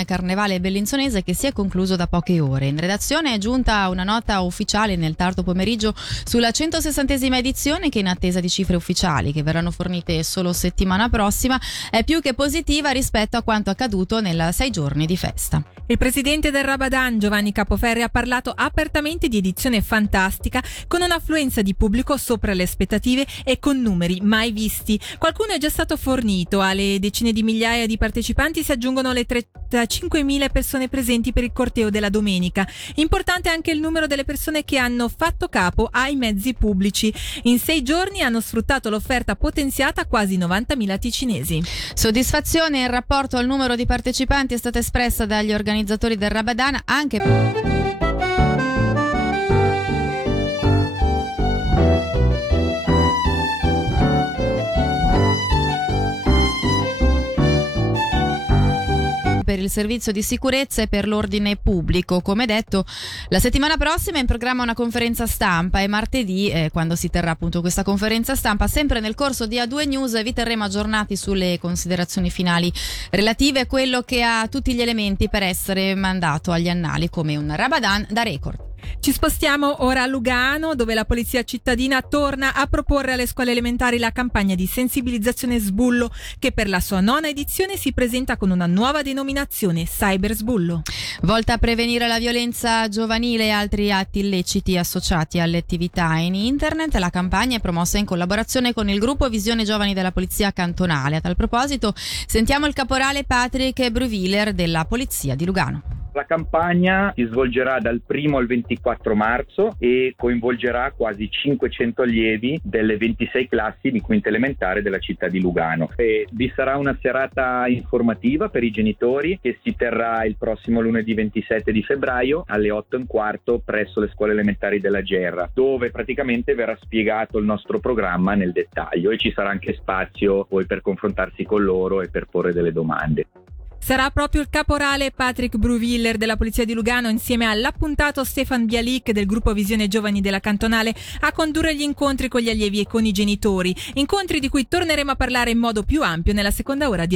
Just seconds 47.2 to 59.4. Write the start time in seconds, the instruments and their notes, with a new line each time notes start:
Already playing: violin section G4, bandoneon G5
47.24 grand piano A1 A2 E3 A3 C#4 G4, upright bass A1
47.56 violin section A4, bandoneon A5
47.63 grand piano E1 E2 E3 A3 C#4 G4, upright bass E1, violin section G4, bandoneon G5
47.83 violin section G4, bandoneon G5
48.01 grand piano A1 A2 E3 A3 C#4 G4, upright bass A1, violin section E4, bandoneon E5
48.20 violin section F#4, bandoneon F#5
48.38 upright bass D2, grand piano D2 D3 F#3 A3 D4 A4
48.57 violin section C4, bandoneon C5
48.75 upright bass A1, grand piano A1 A2 F#3 A3 D4 A4
48.95 violin section D4, bandoneon D5
49.13 upright bass D2, grand piano D2 D3 F#3 A3 D4 A4, violin section F#4, bandoneon F#5
49.32 violin section G4, bandoneon G5
49.49 upright bass G1, grand piano G1 G2 G3 A#3 D4 A4
49.87 upright bass D2, grand piano D2 D3 G3 A#3 D4 A4
50.07 violin section C5
50.25 grand piano G1 G2 G3 A#3 D4 A4, upright bass G1, violin section D5
50.61 upright bass G1, grand piano G1 G2 G3 B3 D4 A4, violin section A5
50.93 violin section A5
51.00 upright bass D2, grand piano D2 D3 G3 B3 D4 A4, violin section G5
51.38 upright bass G1, grand piano G1 G2 G3 B3 D4 A4, violin section F#5
51.62 grand piano C#2, upright bass C#2
51.67 upright bass D2, grand piano D2
51.72 upright bass D#2, grand piano D#2
51.76 grand piano E2 E3 F#3 B3 E4 G4, upright bass E2, violin section E5
52.13 grand piano B1 B2 F#3 B3 E4 G4, upright bass B1, violin section B4
52.33 violin section D5
52.50 upright bass E2, grand piano E2 E3 F#3 B3 E4 G4, violin section E5
52.87 grand piano E2 E3 C4 D4 G4, upright bass E2, violin section B5
53.25 upright bass E2, grand piano E2 E3 C4 D4 G4, violin section A5
53.62 upright bass E2, grand piano E2 E3 C4 D4 G4, violin section G5
53.85 upright bass B1, grand piano B1
53.91 upright bass C2, grand piano C2
53.95 upright bass C#2, grand piano C#2, violin section F#5
54.00 upright bass D2, grand piano D2 D3 F#3 C4 D4 A4
54.37 upright bass A1, grand piano A1 A2 F#3 C4 D4 A4, violin section C5
54.58 violin section E5
54.75 upright bass D2, grand piano D2 D3 F#3 C4 D4 A4, violin section F#5
54.99 upright bass E1, grand piano E2
55.03 upright bass F1, grand piano F2
55.08 upright bass F#1, grand piano F#2
55.13 grand piano G1 G2 G3 B3 D4 A4, upright bass G1, violin section B5
55.50 upright bass D2, grand piano D2 D3 G3 B3 D4 A4, violin section A5
55.71 violin section F#5
55.88 upright bass G1, grand piano G1 G2 G3 B3 D4 A4, violin section G5
56.26 upright bass C2, grand piano C2 C3 D#3 C4 D4 G4, violin section C6
56.63 grand piano G1 G2 D#3 C4 D4 G4, upright bass G1, violin section B5
56.84 violin section C5
57.00 upright bass C2, grand piano C2 C3 D#3 C4 D4 G4
57.37 upright bass D2, grand piano D2 D3 E3 A3 D4 F#4, violin section D5
57.75 upright bass A1, grand piano A1 A2 E3 A3 D4 F#4
57.95 violin section A5
58.12 upright bass D2, grand piano D2 D3 E3 A3 D4 F#4, violin section F#5
58.34 violin section G5
58.49 upright bass G1, grand piano G1 G2 D3 G3 B3 G4
58.86 upright bass D2, grand piano D2 D3 G3 B3 G4
59.24 upright bass G1, grand piano G1 G2 D3 G3 B3 G4, violin section F#4, bandoneon F#5